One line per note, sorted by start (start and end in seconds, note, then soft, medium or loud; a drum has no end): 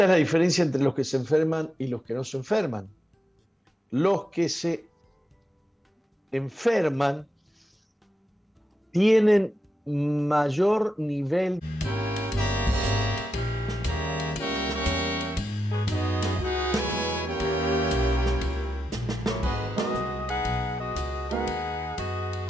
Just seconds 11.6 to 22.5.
11.60 11.80 D#2 medium
11.81 12.31 G#1 medium
11.81 12.29 A#3 medium
11.81 12.30 C#4 medium
11.81 12.30 G4 medium
11.81 kick soft
11.81 hi-hat pedal medium
11.81 ride medium
11.85 12.31 E4 medium
11.85 12.31 A#4 medium
11.85 12.31 C#5 medium
11.85 12.31 G5 loud
12.16 ride medium
12.32 12.81 G1 medium
12.32 12.68 C#3 loud
12.32 12.68 G3 loud
12.32 12.68 A#3 loud
12.32 kick soft
12.32 ride medium
12.36 12.69 G4 loud
12.36 12.69 C#5 loud
12.36 12.69 E5 loud
12.36 12.70 A#5 loud
12.67 13.31 C#3 medium
12.67 13.31 G3 medium
12.67 13.31 A#3 medium
12.67 kick loud
12.67 crash medium
12.72 13.32 G4 loud
12.72 13.32 C#5 medium
12.72 13.32 E5 loud
12.72 13.33 A#5 loud
12.83 13.15 G#1 medium
12.83 hi-hat pedal medium
13.17 muted upright bass stroke soft
13.17 ride medium
13.33 13.83 A#1 medium
13.33 14.13 E3 loud
13.33 14.13 C#4 loud
13.33 14.13 D#4 loud
13.33 14.12 G4 loud
13.33 kick soft
13.33 ride medium
13.68 snare soft
13.84 14.34 D#2 medium
13.84 14.33 C#3 medium
13.84 14.33 G3 medium
13.84 14.33 A#3 medium
13.84 14.33 G4 medium
13.84 14.33 C#5 medium
13.84 14.33 E5 medium
13.84 14.33 A#5 loud
13.84 kick soft
13.84 hi-hat pedal medium
13.84 ride medium
14.20 ride medium
14.35 14.85 C#2 medium
14.35 14.71 G3 loud
14.35 14.71 A#3 loud
14.35 14.72 C#4 loud
14.35 14.72 A#4 loud
14.35 14.72 E5 loud
14.35 14.72 C#6 loud
14.35 kick soft
14.35 ride medium
14.39 14.72 G5 loud
14.53 snare soft
14.69 snare medium
14.74 15.35 G3 medium
14.74 15.35 A#3 medium
14.74 15.35 C#4 medium
14.74 15.35 A#4 loud
14.74 15.35 E5 loud
14.74 15.35 G5 loud
14.74 15.35 C#6 loud
14.86 15.35 E2 medium
14.86 kick soft
14.86 hi-hat pedal medium
14.86 ride medium
15.21 ride medium
15.37 15.86 G#2 loud
15.37 kick soft
15.37 ride medium
15.71 15.82 F#3 loud
15.71 15.82 B3 medium
15.71 15.82 D#4 medium
15.71 15.82 G#4 loud
15.87 16.37 F#2 loud
15.87 16.35 F#3 medium
15.87 16.35 B3 medium
15.87 16.35 D#4 medium
15.87 kick soft
15.87 hi-hat pedal medium
15.87 ride medium
15.91 16.37 B3 medium
15.91 16.37 F#4 medium
15.91 16.37 G#4 medium
15.91 16.37 D#5 loud
16.22 16.35 E3 medium
16.22 16.35 B3 medium
16.22 16.35 C#4 medium
16.22 16.34 G#4 loud
16.22 snare medium
16.22 ride medium
16.39 16.88 C#2 medium
16.39 16.73 F#4 loud
16.39 16.75 F#5 loud
16.39 kick soft
16.43 16.75 D#4 loud
16.43 16.76 G#4 loud
16.43 16.76 B4 medium
16.73 17.24 B2 loud
16.73 17.24 E3 medium
16.73 17.24 G#3 medium
16.73 17.26 E4 loud
16.73 17.26 B4 loud
16.73 snare loud
16.73 ride medium
16.77 17.26 C#5 loud
16.77 17.26 G#5 loud
16.89 17.39 E2 medium
16.89 hi-hat pedal medium
17.25 18.89 A#3 loud
17.25 18.89 C#4 loud
17.25 18.90 E4 medium
17.25 18.89 G4 loud
17.25 18.90 A#4 medium
17.25 18.90 C#5 medium
17.25 18.90 G5 loud
17.40 17.89 D#2 medium
17.40 18.84 D#3 loud
17.40 18.84 E3 loud
17.40 18.84 C#4 loud
17.40 18.84 G4 loud
17.40 kick soft
17.40 ride medium
17.91 18.40 B1 loud
17.91 kick soft
17.91 hi-hat pedal medium
17.91 ride medium
18.26 snare medium
18.41 18.91 C#2 medium
18.41 kick soft
18.41 ride medium
18.92 19.42 A#1 medium
18.92 snare medium
18.92 hi-hat pedal medium
19.09 snare medium
19.26 19.43 A#3 medium
19.26 19.43 E4 medium
19.26 19.43 G4 medium
19.26 19.43 C#5 medium
19.26 snare loud
19.42 19.76 G#1 medium
19.42 19.79 G#3 medium
19.42 19.79 D#4 medium
19.42 19.66 F#4 medium
19.42 19.77 F#4 medium
19.42 19.66 G#4 medium
19.42 19.66 B4 medium
19.42 19.78 B4 medium
19.42 19.66 D#5 medium
19.42 kick medium
19.42 crash medium
19.76 19.92 G#3 medium
19.76 19.92 B3 medium
19.76 20.25 B3 medium
19.76 19.92 D#4 medium
19.76 19.92 F#4 medium
19.76 20.25 F#4 medium
19.76 20.25 G#4 medium
19.76 19.92 A#4 medium
19.76 20.26 D#5 loud
19.76 muted upright bass stroke soft
19.76 snare medium
19.76 ride medium
19.94 20.43 C2 medium
19.94 hi-hat pedal soft
20.28 20.76 D#4 loud
20.28 20.76 G#4 medium
20.28 20.76 B4 medium
20.28 20.76 F#5 loud
20.28 ride soft
20.45 20.94 B1 medium
20.45 kick soft
20.45 ride medium
20.80 21.31 B3 medium
20.80 21.31 F#4 medium
20.80 21.29 G#4 medium
20.80 21.31 D#5 medium
20.95 21.45 C#2 medium
20.95 kick soft
20.95 hi-hat pedal medium
20.95 ride medium
21.30 21.45 G#3 medium
21.30 21.45 B3 medium
21.30 21.93 D#4 medium
21.30 21.46 D#4 medium
21.30 21.46 F#4 medium
21.30 21.94 G#4 medium
21.30 21.46 A#4 medium
21.30 21.94 B4 medium
21.30 21.94 F#5 loud
21.30 ride soft
21.47 21.96 D#2 medium
21.47 kick soft
21.47 ride medium
21.97 22.47 F#2 medium
21.97 22.45 B3 medium
21.97 22.45 F#4 medium
21.97 22.45 G#4 medium
21.97 22.45 D#5 medium
21.97 kick soft
21.97 hi-hat pedal soft
21.97 ride medium
22.33 ride soft